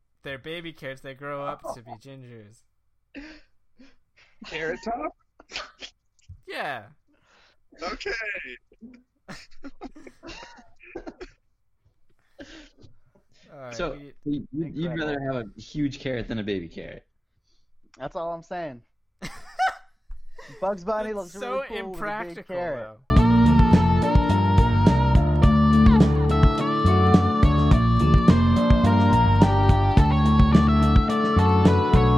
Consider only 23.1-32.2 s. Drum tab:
HH |x-x-x-x-x-x-x-x-|x-x-x-x-x-x-x-x-|x-x-x-x-x-x-x-x-|x-x-x-x-x-x-x-x-|
SD |----o-------o---|----o-------o--o|----o----o--o---|----o----o--o---|
BD |o--o---o--o---o-|o--o---o------o-|o--o---o------o-|o--o---o------o-|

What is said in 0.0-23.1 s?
They're baby carrots. They grow up to be gingers. Carrot top. Yeah. Okay. All right, So we- you, you'd rather have a huge carrot than a baby carrot. That's all I'm saying. Bugs Bunny It's looks so really cool with a big impractical, carrot.